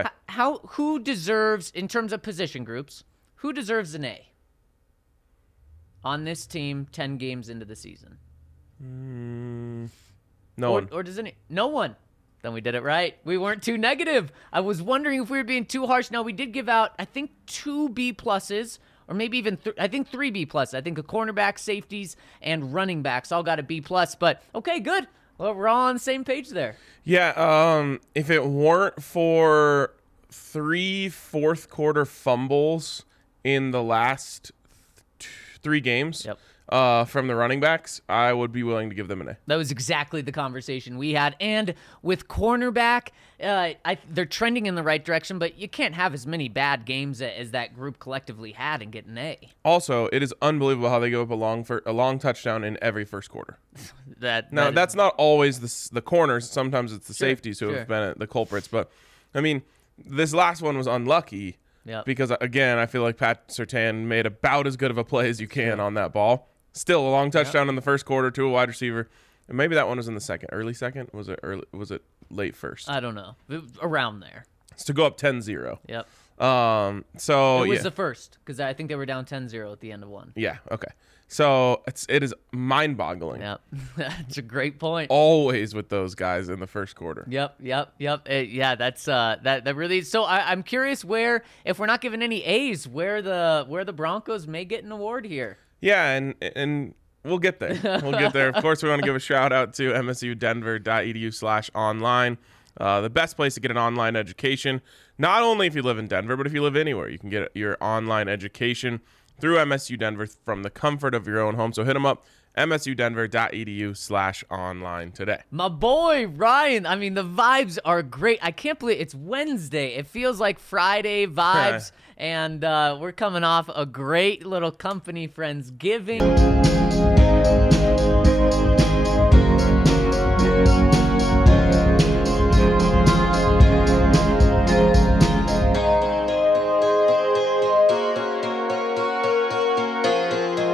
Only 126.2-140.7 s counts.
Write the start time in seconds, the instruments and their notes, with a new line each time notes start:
Already playing: sub bass F1, clean electric guitar F2 F3 G#3 C#4 G#4 C5, twelve-string acoustic guitar F3 G#3 C4 G#4, ambient pad G#4 F5 G#5
126.37 sub bass F1, twelve-string acoustic guitar C4, kick, tambourine
126.51 floor tom
126.64 sub bass F1, twelve-string acoustic guitar G#4, snare, tambourine
126.91 sub bass F1, twelve-string acoustic guitar G#3, tambourine
127.04 floor tom
127.16 sub bass G#1, twelve-string acoustic guitar D#3 G#4, clean electric guitar G#3 C4 D#4 C5, ambient pad C5 D#5 C6, kick, floor tom
127.44 sub bass G#1, twelve-string acoustic guitar C4, tambourine
127.58 floor tom
127.70 sub bass G#1, clean electric guitar G#3 C4 D#4, twelve-string acoustic guitar G#3, snare, tambourine
127.75 clean electric guitar C5
127.98 sub bass G#1, twelve-string acoustic guitar C4, tambourine
128.11 floor tom
128.24 sub bass G#1, clean electric guitar G#3 C4 D#4 C5, twelve-string acoustic guitar G#4, kick, tambourine
128.51 sub bass G#1, twelve-string acoustic guitar C4, tambourine
128.65 floor tom
128.77 sub bass G#1, clean electric guitar G#3 D#4, twelve-string acoustic guitar G#4, snare, tambourine
128.81 clean electric guitar C4 C5
129.05 sub bass G#1, twelve-string acoustic guitar G#3, tambourine
129.19 floor tom
129.31 sub bass F#1, clean electric guitar F#3 A#3 C#4 F#4, twelve-string acoustic guitar A#3 F#4, ambient pad A#4 C#5 F#5 C#6, kick, floor tom
129.35 clean electric guitar A#4
129.58 sub bass F#1, twelve-string acoustic guitar C#4, tambourine
129.72 floor tom
129.84 sub bass F#1, clean electric guitar A#3 C#4 F#4, twelve-string acoustic guitar A#3, snare, tambourine
129.90 clean electric guitar A#4
130.12 sub bass F#1, twelve-string acoustic guitar C#4, tambourine
130.26 floor tom
130.37 sub bass F#1, clean electric guitar F#3 A#3, twelve-string acoustic guitar F#4, tambourine
130.41 clean electric guitar C#4 F#4 A#4
130.66 sub bass F#1, twelve-string acoustic guitar C#4, kick, tambourine
130.79 floor tom
130.93 sub bass F#1, twelve-string acoustic guitar F#4, snare, tambourine
131.19 sub bass F#1, twelve-string acoustic guitar A#3, tambourine
131.32 floor tom
131.44 sub bass F1, clean electric guitar F2 F3 G#3, twelve-string acoustic guitar G#3 F4, ambient pad G#4 C5 F5 C6, kick, floor tom
131.49 clean electric guitar C#4 G#4 C5
131.72 sub bass F1, twelve-string acoustic guitar C4, tambourine
131.86 floor tom
131.99 sub bass F1, twelve-string acoustic guitar G#3, snare, tambourine
132.25 sub bass F1, twelve-string acoustic guitar C4, tambourine
132.39 floor tom
132.50 sub bass F1, clean electric guitar F2 F3 G#3, twelve-string acoustic guitar F4, kick, tambourine
132.56 clean electric guitar C#4 G#4 C5
132.79 sub bass F1, twelve-string acoustic guitar C4, tambourine
132.93 floor tom
133.06 sub bass F1, twelve-string acoustic guitar F4, snare, tambourine
133.33 sub bass F1, twelve-string acoustic guitar G#3, tambourine
133.47 floor tom
133.59 sub bass F1, clean electric guitar F2 F3 G#3 C#4 G#4 C5, twelve-string acoustic guitar G#3 F4, ambient pad A#5, kick, floor tom
133.87 sub bass F1, twelve-string acoustic guitar C4, tambourine
134.00 floor tom
134.12 sub bass F1, clean electric guitar G#3 C#4 G#4, twelve-string acoustic guitar G#3, snare, tambourine
134.18 clean electric guitar C5
134.40 sub bass F1, twelve-string acoustic guitar C4, kick, floor tom, tambourine
134.54 floor tom
134.65 sub bass F1, clean electric guitar F2 F3 G#3, twelve-string acoustic guitar F4, tambourine
134.70 clean electric guitar C#4 G#4 C5
134.94 sub bass F1, twelve-string acoustic guitar C4, kick, tambourine
135.07 floor tom
135.20 sub bass F1, twelve-string acoustic guitar F4, snare, tambourine
135.48 sub bass F1, twelve-string acoustic guitar G#3, tambourine
135.61 floor tom
135.74 twelve-string acoustic guitar D#3 G#4, ambient pad G#4 C5 D#5 C6
136.02 twelve-string acoustic guitar C4
136.28 twelve-string acoustic guitar G#3
136.55 twelve-string acoustic guitar C4
136.82 twelve-string acoustic guitar G#4
137.08 twelve-string acoustic guitar C4
137.35 twelve-string acoustic guitar G#4
137.62 twelve-string acoustic guitar G#3
137.89 twelve-string acoustic guitar A#3 F#4, ambient pad A#4 F#5 C#6
138.16 twelve-string acoustic guitar C#4
138.43 twelve-string acoustic guitar A#3
138.70 twelve-string acoustic guitar C#4
138.96 twelve-string acoustic guitar F#4
139.24 twelve-string acoustic guitar C#4
139.51 twelve-string acoustic guitar F#4
139.77 twelve-string acoustic guitar A#3
140.03 ambient pad F3 G#4 F5 C6, twelve-string acoustic guitar F3 G#4
140.31 twelve-string acoustic guitar C4
140.57 twelve-string acoustic guitar G#3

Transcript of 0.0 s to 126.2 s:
H- how, who deserves, in terms of position groups, who deserves an A on this team 10 games into the season? Mm, no or, one. or does any? No one. Then we did it right. We weren't too negative. I was wondering if we were being too harsh. Now we did give out, I think, two B pluses, or maybe even th- I think three B plus. I think a cornerback, safeties, and running backs all got a B plus. But okay, good. Well, we're all on the same page there. Yeah, um, if it weren't for three fourth quarter fumbles in the last th- three games Yep. Uh, from the running backs, I would be willing to give them an A. That was exactly the conversation we had. And with cornerback, uh, I, they're trending in the right direction, but you can't have as many bad games as that group collectively had and get an A. Also, it is unbelievable how they give up a long for a long touchdown in every first quarter. That Now, that is- that's not always the the corners. Sometimes it's the safeties who sure. have been the culprits. But I mean, this last one was unlucky Yep. because again, I feel like Pat Surtain made about as good of a play as you can on that ball. Still a long touchdown in the first quarter to a wide receiver, and maybe that one was in the second, early second. Was it early? Was it late first? I don't know. Around there. It's to go up 10-0. Yep. Um. So It was yeah. the first because I think they were down 10-0 at the end of one. yeah. Okay. So it's it is mind-boggling. Yep. that's a great point. Always with those guys in the first quarter. Yep, yep, yep. Uh, yeah, that's uh, that that really. So I, I'm curious where, if we're not given any A's, where the where the Broncos may get an award here. Yeah, and and we'll get there. We'll get there. Of course, we want to give a shout out to msudenver.edu slash online. Uh, the best place to get an online education, not only if you live in Denver, but if you live anywhere, you can get your online education through MSU Denver from the comfort of your own home. So hit them up, msudenver.edu slash online today. My boy Ryan, I mean the vibes are great. I can't believe it's Wednesday. It feels like Friday vibes, and uh, we're coming off a great little company friendsgiving